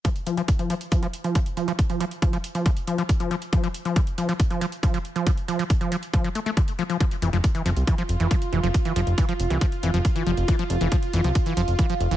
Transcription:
<<
  \new Staff \with { instrumentName = "Ambient pad" } { \time 4/4 \tempo 4 = 138 r1 | r1 | r1 | r1 |
f'1~ | f'1~ | f'1 | }
  \new Staff \with { instrumentName = "Acid bass" } { \clef bass \time 4/4 f16 r16 f16 f16 r16 f16 f16 r16 f16 f16 r16 f16 f16 r16 f16 f16 | r16 f16 f16 r16 f16 f16 r16 f16 f16 r16 f16 f16 r16 f16 f16 r16 | f16 f16 r16 f16 f16 r16 f16 f16 r16 f16 f16 r16 f16 f16 r16 f16 | f16 r16 f16 f16 r16 f16 f16 r16 f16 f16 a16 a16 f16 r16 f16 f16 |
f16 r16 e16 f16 r16 e16 f16 r16 e16 f16 r16 e16 f16 r16 e16 f16 | r16 e16 f16 r16 e16 f16 r16 e16 f16 r16 e16 f16 r16 e16 f16 r16 | e16 f16 r16 e16 f16 r16 e16 f16 r16 e16 f16 r16 e16 f16 r16 e16 | }
  \new Staff \with { instrumentName = "Analog synth bass" } { \clef bass \time 4/4 r1 | r1 | r1 | r1 |
r8 f,,16 f,,16 r8 f,,16 c,16 r8 f,,16 f,,16 r8 f,,16 f,,16 | r8 f,,16 f,,16 r8 f,,16 c,16 r8 f,,16 f,,16 r8 f,,16 f,,16 | r8 f,,16 f,,16 r8 f,,16 c,16 r8 f,,16 f,,16 r8 f,,16 f,,16 | }
  \new DrumStaff \with { instrumentName = "Drums" } \drummode { \time 4/4 <hh bd>16 hh16 hh16 hh16 <hh bd>16 hh16 hh16 hh16 <hh bd>16 hh16 hh16 hh16 <hh bd>16 hh16 hh16 hh16 | <hh bd>16 hh16 hh16 hh16 <hh bd>16 hh16 hh16 hh16 <hh bd>16 hh16 hh16 hh16 <hh bd>16 hh16 hh16 hh16 | <hh bd>16 hh16 hh16 hh16 <hh bd>16 hh16 hh16 hh16 <hh bd>16 hh16 hh16 hh16 <hh bd>16 hh16 hh16 hh16 | <hh bd>16 hh16 hh16 hh16 <hh bd>16 hh16 hh16 hh16 <hh bd>16 hh16 hh16 hh16 <hh bd>16 hh16 hh16 hh16 |
<hh bd>16 hh16 hh16 hh16 <hh bd>16 hh16 hh16 hh16 <hh bd>16 hh16 hh16 hh16 <hh bd>16 hh16 hh16 hh16 | <hh bd>16 hh16 hh16 hh16 <hh bd>16 hh16 hh16 hh16 <hh bd>16 hh16 hh16 hh16 <hh bd>16 hh16 hh16 hh16 | <hh bd>16 hh16 hh16 hh16 <hh bd>16 hh16 hh16 hh16 <hh bd>16 hh16 hh16 hh16 <hh bd>16 hh16 hh16 hh16 | }
>>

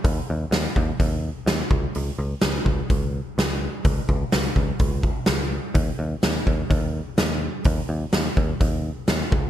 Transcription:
<<
  \new Staff \with { instrumentName = "Picked electric bass" } { \clef bass \time 4/4 \key des \mixolydian \tempo 4 = 126 ees,8 ees,8 ees,8 ees,8 ees,4 ees,8 des,8 | des,8 des,8 des,8 des,8 des,4 des,4 | des,8 des,8 des,8 des,8 des,4 des,4 | ees,8 ees,8 ees,8 ees,8 ees,4 ees,4 |
ees,8 ees,8 ees,8 ees,8 ees,4 ees,8 des,8 | }
  \new DrumStaff \with { instrumentName = "Drums" } \drummode { \time 4/4 <hho bd>4 <hho sn>8 bd8 <hho bd>4 <hho sn>8 bd8 | hho4 <hho sn>8 bd8 <hho bd>4 <hho sn>4 | <hho bd>8 bd8 <hho sn>8 bd8 <hho bd>8 bd8 <hho sn>4 | <hho bd>4 <hho sn>8 bd8 <hho bd>4 <hho sn>4 |
<hho bd>4 <hho sn>8 bd8 <hho bd>4 <hho sn>8 bd8 | }
>>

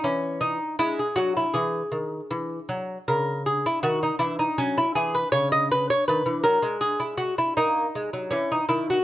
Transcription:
<<
  \new Staff \with { instrumentName = "Lute" } { \time 4/4 \key e \major \tempo 4 = 80 cis'8 dis'8 e'16 gis'16 fis'16 e'16 gis'2 | \key fis \mixolydian ais'8 gis'16 e'16 fis'16 dis'16 e'16 dis'16 cis'16 e'16 gis'16 b'16 cis''16 dis''16 b'16 cis''16 | b'8 ais'8 gis'16 e'16 fis'16 e'16 dis'4 cis'16 dis'16 e'16 fis'16 | }
  \new Staff \with { instrumentName = "Lute" } { \clef bass \time 4/4 \key e \major e4 gis8 fis8 e8 dis8 e8 fis8 | \key fis \mixolydian cis4 dis8 e8 fis8 e8 cis4 | dis16 e16 fis16 gis4~ gis16 ais8 gis16 fis16 e8 dis8 | }
>>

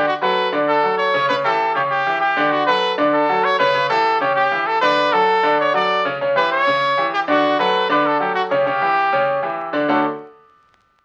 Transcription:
<<
  \new Staff \with { instrumentName = "Trumpet" } { \time 4/4 \key d \major \tempo 4 = 195 fis'8 b'4 r8 a'4 cis''4 | b'8 a'4 g'8 g'4 g'4 | fis'8 b'4 r8 a'4 cis''8 b'8~ | b'8 a'4 g'8 g'4 a'8 b'8~ |
b'8 a'4. cis''8 d''4 r8 | r8 b'8 cis''2 g'8 fis'8~ | fis'8 b'4 b'8 a'8 g'8 fis'8 g'8~ | g'2. r4 |
r1 | }
  \new Staff \with { instrumentName = "Grand piano" } { \time 4/4 \key d \major r8 <fis fis' a'>4 <d d' d''>4 <fis fis' a'>4 <cis cis' cis''>8 | <cis cis' cis''>8 <e e' g'>4 <cis cis' cis''>4 <e e' g'>4 <d d' d''>8~ | <d d' d''>8 <fis fis' a'>4 <d d' d''>4 <fis fis' a'>4 <cis cis' cis''>8 | <cis cis' cis''>8 <e e' g'>4 <cis cis' cis''>4 <e e' g'>4 <d d' d''>8~ |
<d d' d''>8 <fis fis' a'>4 <d d' d''>4 <fis fis' a'>4 <cis cis' cis''>8 | <cis cis' cis''>8 <e e' g'>4 <cis cis' cis''>4 <e e' g'>4 <d d' d''>8~ | <d d' d''>8 <fis fis' a'>4 <d d' d''>4 <fis fis' a'>4 <cis cis' cis''>8 | <cis cis' cis''>8 <e e' g'>4 <cis cis' cis''>4 <e e' g'>4 <d d' d''>8 |
<d a cis' d' fis' a'>8 r2. r8 | }
>>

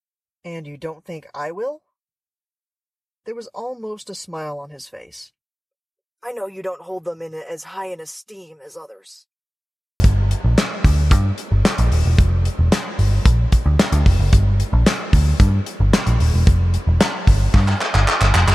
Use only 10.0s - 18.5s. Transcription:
<<
  \new Staff \with { instrumentName = "Picked electric bass" } { \clef bass \time 4/4 \key g \dorian \tempo 4 = 112 g,,8. bes,,16 r8 d,8 g,8 r16 g,,16 r16 bes,,16 ees,,16 e,,16 | f,,8. e,,16 r8 g,,8 bes,,8 r16 d,16 r16 d,16 f,,16 fis,,16 | g,,8. bes,,16 r8 d,8 g,8 r16 g,,16 r16 bes,,16 ees,,16 e,,16 | f,,8. e,,16 r8 g,,8 g,8 r16 g,,16 r16 g,,16 f,,16 fis,,16 | }
  \new DrumStaff \with { instrumentName = "Drums" } \drummode { \time 4/4 <hh bd>8 hh8 <hc hh sn>8 <hho bd>8 <hh bd>8 hh8 <hc hh sn>16 hh16 hho8 | <hh bd>8 hh8 <hc hh sn>8 hho8 <hh bd>8 <hh bd>8 <hc hh sn>16 hh16 <hho bd>8 | <hh bd>8 hh8 <hc hh sn>8 <hho bd>8 <hh bd>8 hh8 <hc hh sn>16 hh16 hho8 | <hh bd>8 hh8 <hc hh sn>8 <hho bd>8 <hc bd>16 hc16 hc16 hc16 hc16 hc16 hc16 hc16 | }
>>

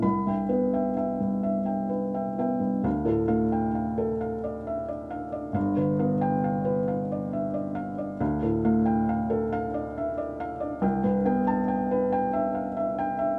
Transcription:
<<
  \new Staff \with { instrumentName = "Felt piano" } { \time 6/8 \key d \dorian \tempo 4. = 45 << { b''8 r2 r8 | r8. g''16 r2 | r8. g''16 r2 | r8. g''16 r2 |
r8. a''16 r2 | } \\ { r16 <e'' g''>16 b'16 <e'' g''>16 <e'' g''>16 g,16 e''16 <e'' g''>16 b'16 <e'' g''>16 <e'' g''>16 r16 | f''16 a'16 f''8 f''16 a'16 f''16 d''16 e''16 d''16 f''16 d''16 | f''16 b'16 f''8 f''16 b'16 f''16 d''16 e''16 d''16 f''16 d''16 | f''16 a'16 f''8 f''16 a'16 f''16 d''16 e''16 d''16 f''16 d''16 |
g''16 b'16 g''8 g''16 b'16 g''16 e''16 f''16 e''16 g''16 e''16 | } >> }
  \new Staff \with { instrumentName = "Felt piano" } { \clef bass \time 6/8 \key d \dorian c,16 g,16 b8 r4. b16 g,16 | d,16 a,16 a8 r2 | <g,, g,>16 d16 b8 r2 | d,16 a,16 a8 r2 |
c,16 g,16 b8 r2 | }
>>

